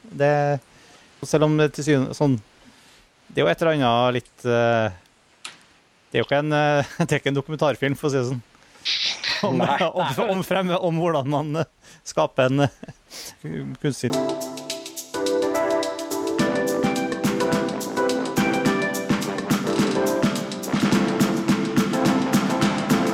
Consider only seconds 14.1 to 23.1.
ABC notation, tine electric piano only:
X:1
M:4/4
L:1/16
Q:"Swing 16ths" 1/4=106
K:Am
V:1 name="Tine electric piano"
[DEGe] z6 [DEGB]2 [DEGd] [DEGe]2 z2 [DEGA]2 | [CEGB]6- [CEGB] [CEGB]2 z2 [CEGB] z2 [CEGB]2 | [DEGd] z6 [DEGA]2 [DEGc]2 z4 z | [CEFA]6- [CEFA] [CEFA]2 z2 [CEFA] z2 [CEFA]2 |]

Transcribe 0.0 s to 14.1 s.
Det selv om det til syvende sånn Det er jo et eller annet litt Det er jo ikke en, det er ikke en dokumentarfilm, for å si det sånn. Om, om, om, fremme, om hvordan man skaper en kunstig